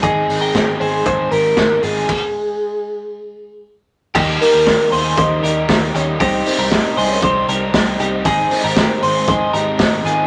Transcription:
0.02 picked electric bass G#1, overdriven electric guitar G#2 D#3 G#3 C4 D#4, clean electric guitar D#4 G#4, soft synth lead G#4, kick, closed hi-hat
0.28 picked electric bass G#1, overdriven electric guitar G#3 C4 D#4, open hi-hat
0.41 clean electric guitar A#4 G5
0.54 picked electric bass G#1, overdriven electric guitar G#2 D#3 G#3 C4 D#4, kick, snare, closed hi-hat
0.79 picked electric bass G#1, overdriven electric guitar G#3 C4 D#4, clean electric guitar G#4 C5, open hi-hat
1.05 picked electric bass G#1, overdriven electric guitar D#3 G#3 C4 D#4, clean electric guitar G#4 C5, soft synth lead C5, kick, closed hi-hat
1.30 picked electric bass G#1, overdriven electric guitar G#3 C4 D#4, clean electric guitar G4 A#4, soft synth lead A#4, open hi-hat
1.56 picked electric bass G#1, overdriven electric guitar G#2 D#3 G#3 C4 D#4, kick, snare, closed hi-hat
1.81 picked electric bass G#1, overdriven electric guitar G#3 C4 D#4, clean electric guitar F4 G#4, soft synth lead G#4, open hi-hat
2.09 kick, crash
4.15 picked electric bass D#2, overdriven electric guitar D#3 G3 A#3 D#4, string machine D#3 D#4 G4 A#4, clean electric guitar D#4 G4, kick, crash
4.40 overdriven electric guitar G3 A#3 D#4, soft synth lead A#4, hi-hat pedal, open hi-hat
4.53 picked electric bass D#2, clean electric guitar G4 A#4
4.66 overdriven electric guitar D#3 G3 A#3 D#4, kick, snare, hi-hat pedal, open hi-hat
4.92 picked electric bass D#2, overdriven electric guitar G3 A#3 D#4, clean electric guitar G#4 C5, hi-hat pedal, open hi-hat
5.16 picked electric bass D#2, overdriven electric guitar D#3 G3 A#3 D#4, clean electric guitar G4 C5, soft synth lead D#5, kick, hi-hat pedal, open hi-hat
5.42 picked electric bass D#2, overdriven electric guitar G3 A#3 D#4, clean electric guitar G4 A#4, hi-hat pedal, open hi-hat
5.68 picked electric bass D#2, overdriven electric guitar D#3 G3 A#3 D#4, kick, snare, hi-hat pedal, open hi-hat
5.93 picked electric bass D#2, overdriven electric guitar G3 A#3 D#4, clean electric guitar D#4 G4, soft synth lead C#5, hi-hat pedal, open hi-hat
6.20 picked electric bass C2, overdriven electric guitar C3 G3 C4 D#4, string machine C3 C4, clean electric guitar D#4 G4, soft synth lead C5, kick, hi-hat pedal, open hi-hat
6.45 overdriven electric guitar G3 C4 D#4, soft synth lead C5, hi-hat pedal, open hi-hat
6.58 picked electric bass C2, clean electric guitar G4 A#4
6.71 overdriven electric guitar C3 G3 C4 D#4, soft synth lead D#5, kick, snare, hi-hat pedal, open hi-hat
6.96 picked electric bass C2, overdriven electric guitar G3 C4 D#4, clean electric guitar G#4 C5, hi-hat pedal, open hi-hat
7.11 soft synth lead C#5
7.22 picked electric bass C2, overdriven electric guitar C3 G3 C4 D#4, clean electric guitar G4 C5, soft synth lead C5, kick, hi-hat pedal, open hi-hat
7.47 picked electric bass C2, overdriven electric guitar G3 C4 D#4, clean electric guitar G4 A#4, hi-hat pedal, open hi-hat
7.73 picked electric bass C2, overdriven electric guitar C3 G3 C4 D#4, kick, snare, hi-hat pedal, open hi-hat
7.98 picked electric bass C2, overdriven electric guitar G3 C4 D#4, clean electric guitar D#4 G4, hi-hat pedal, open hi-hat
8.24 picked electric bass G#1, overdriven electric guitar G#2 D#3 G#3 C4 D#4, string machine G#3, clean electric guitar D#4 G#4, kick, hi-hat pedal, open hi-hat
8.50 overdriven electric guitar G#3 C4 D#4, soft synth lead C5, hi-hat pedal, open hi-hat
8.64 picked electric bass G#1, clean electric guitar G4 A#4
8.76 overdriven electric guitar G#2 D#3 G#3 C4 D#4, kick, snare, hi-hat pedal, open hi-hat
9.01 picked electric bass G#1, overdriven electric guitar G#3 C4 D#4, clean electric guitar G#4 C5, hi-hat pedal, open hi-hat
9.27 picked electric bass G#1, overdriven electric guitar D#3 G#3 C4 D#4, clean electric guitar G#4 C5, soft synth lead D#5, kick, hi-hat pedal, open hi-hat
9.53 picked electric bass G#1, overdriven electric guitar G#3 C4 D#4, clean electric guitar G4 A#4, hi-hat pedal, open hi-hat
9.79 picked electric bass G#1, overdriven electric guitar G#2 D#3 G#3 C4 D#4, soft synth lead D#5, kick, snare, hi-hat pedal, open hi-hat
10.04 picked electric bass G#1, overdriven electric guitar G#3 C4 D#4, clean electric guitar F4 G#4, hi-hat pedal, open hi-hat

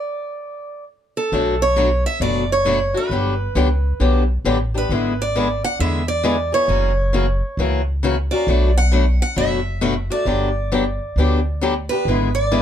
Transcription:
Already playing: steel-string acoustic guitar D5
1.17 steel-string acoustic guitar A4
1.32 upright bass B1, steel-string acoustic guitar B2 F#3 A3 D4 F#4
1.62 steel-string acoustic guitar C#5
1.76 steel-string acoustic guitar B2 F#3 A3 D4 F#4
2.06 steel-string acoustic guitar E5
2.20 upright bass F#1, steel-string acoustic guitar B2 F#3 A3 D4 F#4 D5
2.52 steel-string acoustic guitar C#5
2.65 steel-string acoustic guitar B2 F#3 A3 D4 F#4
2.94 steel-string acoustic guitar A3 D4 F#4 B4
3.10 upright bass G1, steel-string acoustic guitar D3 F#3 B3 D4 G4
3.55 upright bass C#2, steel-string acoustic guitar D3 F#3 B3 D4 G4
4.00 upright bass B1, steel-string acoustic guitar D3 F#3 B3 D4 G4
4.45 upright bass A1, steel-string acoustic guitar D3 F#3 B3 D4 G4
4.74 steel-string acoustic guitar B3 D4 G4 B4
4.89 upright bass G#1, steel-string acoustic guitar D3 G#3 B3 E4 G#4
5.22 steel-string acoustic guitar D5
5.35 steel-string acoustic guitar D3 G#3 B3 E4 G#4
5.64 steel-string acoustic guitar F#5
5.80 upright bass E2, steel-string acoustic guitar D3 G#3 B3 E4 G#4 E5
6.08 steel-string acoustic guitar D5
6.23 steel-string acoustic guitar D3 G#3 B3 E4 G#4
6.52 steel-string acoustic guitar B3 E4 G#4 C#5
6.68 upright bass F#1, steel-string acoustic guitar C#3 E3 A#3 C#4 F#4
7.13 steel-string acoustic guitar C#3 E3 A#3 C#4 F#4
7.57 upright bass C#2, steel-string acoustic guitar C#3 E3 A#3 C#4 F#4
8.03 steel-string acoustic guitar C#3 E3 A#3 C#4 F#4
8.31 steel-string acoustic guitar A#3 C#4 F#4 D5
8.47 upright bass B1, steel-string acoustic guitar B2 F#3 A3 D4 F#4
8.78 steel-string acoustic guitar F#5
8.92 steel-string acoustic guitar B2 F#3 A3 D4 F#4
9.22 steel-string acoustic guitar F#5
9.36 upright bass F#1, steel-string acoustic guitar B2 F#3 A3 D4 F#4 E5
9.81 steel-string acoustic guitar B2 F#3 A3 D4 F#4
10.10 steel-string acoustic guitar A3 D4 F#4 D5
10.25 upright bass G1, steel-string acoustic guitar D3 F#3 B3 D4 G4
10.72 steel-string acoustic guitar D3 F#3 B3 D4 G4
11.16 upright bass D2, steel-string acoustic guitar D3 F#3 B3 D4 G4
11.61 steel-string acoustic guitar D3 F#3 B3 D4 G4
11.89 steel-string acoustic guitar D4 G4 B4
11.93 steel-string acoustic guitar B3
12.05 upright bass G#1, steel-string acoustic guitar D3 G#3 B3 E4
12.09 steel-string acoustic guitar G#4
12.35 steel-string acoustic guitar D5
12.51 steel-string acoustic guitar D3 G#3 B3 E4 G#4

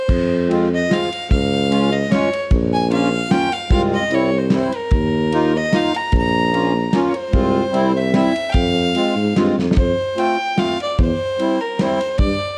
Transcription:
Already playing: fiddle C5
0.09 tuba F2, kick, crash
0.48 accordion G#3 C4 F4, ride
0.74 fiddle D#5
0.88 accordion G#3 C4 F4, snare, ride
0.93 fiddle F5
1.12 ride
1.30 tuba C#2, fiddle F5, kick, ride
1.70 accordion G#3 C#4 F4, ride
1.92 fiddle D#5
2.08 accordion G#3 C#4 F4, fiddle C#5, snare, ride
2.33 ride
2.51 tuba A#1, kick, ride
2.73 fiddle G#5
2.88 accordion A#3 C#4 F4, fiddle F5, ride
3.29 accordion A#3 C#4 F4, fiddle G5, snare, ride
3.52 fiddle F5, ride
3.69 tuba C2, accordion G#3 C4 F4, fiddle F5, kick, ride
3.94 fiddle D#5
4.09 tuba C2, accordion G3 C4 E4, ride
4.14 fiddle C#5
4.38 fiddle C5
4.50 accordion G3 C4 E4, snare, ride
4.56 fiddle C5
4.72 fiddle A#4, ride
4.91 tuba D#2, kick, ride
5.32 accordion A#3 D#4 F4, ride
5.56 fiddle D#5
5.71 accordion A#3 D#4 F4, snare, ride
5.76 fiddle F5
5.94 fiddle A#5, ride
6.12 tuba A#1, kick, ride
6.17 fiddle A#5
6.52 accordion A#3 C#4 F4, ride
6.92 accordion A#3 C#4 F4, snare, ride
7.08 fiddle C#5
7.14 fiddle C5, ride
7.31 tuba C2, accordion G#3 C4 F4, kick, ride
7.71 tuba C2, accordion G3 C4 E4, ride
7.97 fiddle E5
8.12 accordion G3 C4 E4, fiddle E5, snare, ride
8.36 ride
8.49 fiddle F5 G5
8.54 tuba F2, kick, ride
8.94 accordion G#3 C4 F4, ride
9.16 tuba G#2
9.35 tuba G2, accordion G#3 C4 F4, snare, ride
9.57 tuba F2, snare
9.71 snare
9.76 tuba F2, fiddle C5, kick, ride
10.16 accordion A3 C4 F4, fiddle G5, ride
10.57 accordion A3 C4 F4, fiddle F5, snare, ride
10.80 fiddle D5, ride
10.99 tuba E2, fiddle C5, kick, ride
11.39 accordion G3 C4 E4, ride
11.60 fiddle A#4
11.79 accordion G3 C4 E4, fiddle C5, snare, ride
12.01 ride
12.18 tuba G2, fiddle D5, kick, ride

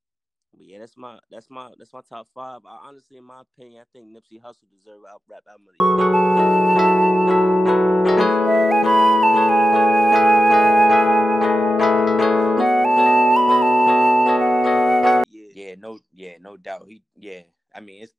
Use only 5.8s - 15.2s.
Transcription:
Already playing: tine electric piano F#3 F#4 G#4 A4 B4 E5 F#5, flute C#6
5.98 tine electric piano F#3 F#4 G#4 A4 F#5
6.13 flute A5
6.36 tine electric piano F#3 E4 F#4 A4 D#5
6.75 tine electric piano F#3 E4 F#4 A4 E5
7.27 tine electric piano F#3 E4 F#4 A4 E5
7.66 tine electric piano F#3 E4 F#4 A4 B4
8.05 tine electric piano F#3 F#4 G#4 A4 D#5
8.17 tine electric piano A3 E4 G#4 B4 C#5
8.46 flute E5
8.71 flute G#5
8.83 tine electric piano A3 E4 G#4 B4 C#5, flute B5
9.23 flute A5
9.34 tine electric piano A3 E4 G#4 B4 C#5
9.49 flute G#5
9.73 tine electric piano A3 E4 G#4 B4 C#5
10.12 tine electric piano A3 E4 G#4 B4 E5
10.50 tine electric piano A3 E4 G#4 B4 D#5
10.90 tine electric piano A3 E4 G#4 B4 E5
11.41 tine electric piano A3 E4 G#4 B4 D#5
11.80 tine electric piano A3 E4 G#4 B4 E5 B5
12.07 tine electric piano E5
12.19 tine electric piano A3 E4 G#4 B4 C#5
12.57 tine electric piano B3 F#4 A4 C#5 D#5, flute F#5
12.85 flute A5
12.97 tine electric piano B3 F#4 A4 C#5 D5
13.06 tine electric piano D#5
13.36 flute B5
13.48 tine electric piano B3 F#4 A4 C#5 D#5
13.62 flute A5
13.86 tine electric piano B3 F#4 A4 C#5 D#5
14.26 tine electric piano B3 F#4 A4 C#5 D#5
14.40 flute F#5
14.64 tine electric piano B3 F#4 A4 C#5 D#5
15.03 tine electric piano B3 F#4 A4 C#5 F#5

